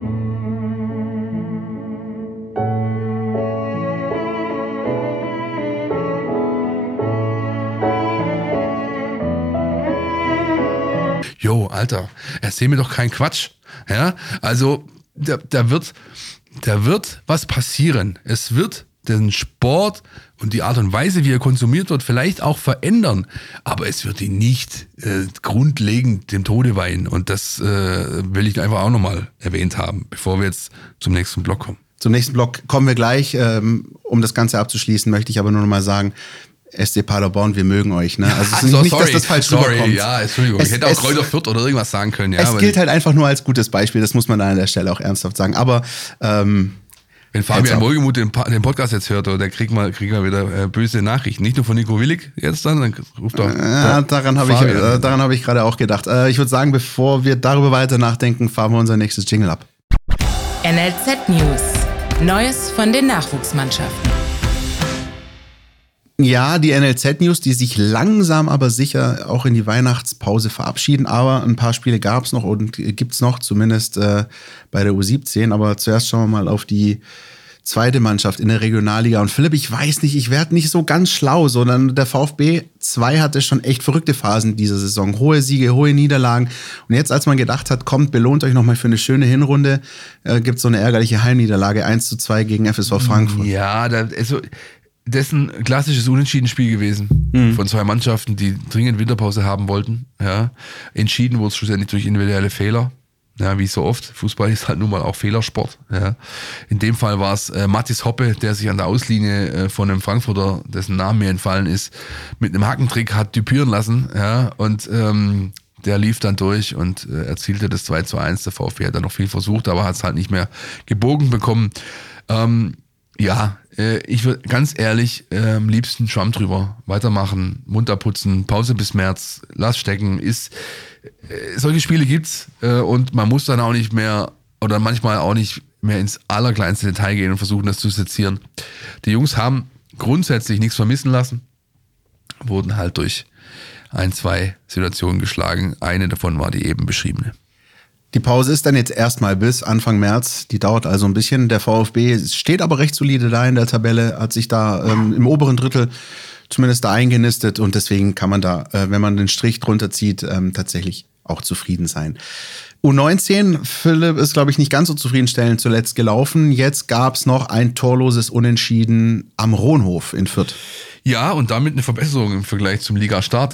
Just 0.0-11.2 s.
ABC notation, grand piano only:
X:1
M:3/4
L:1/16
Q:1/4=83
K:A
V:1 name="Grand piano"
z12 | [Acf]4 [Ace]4 [EAc]4 | [EGB]6 A2 [DEG]4 | [CEA]4 [Acf]4 [Ace]4 |
d2 e d c4 [EGB]2 d2 |]
V:2 name="Grand piano"
A,,2 A,2 [A,C]2 E,2 [A,C]2 A,2 | A,,2 A,2 [A,C]2 E,2 [A,C]2 A,2 | B,,2 G,2 [G,D]2 E,2 G,2 G,2 | A,,2 A,2 [A,C]2 E,2 [A,C]2 A,2 |
E,,2 E,2 [G,B,]2 B,,2 [G,B,]2 E,2 |]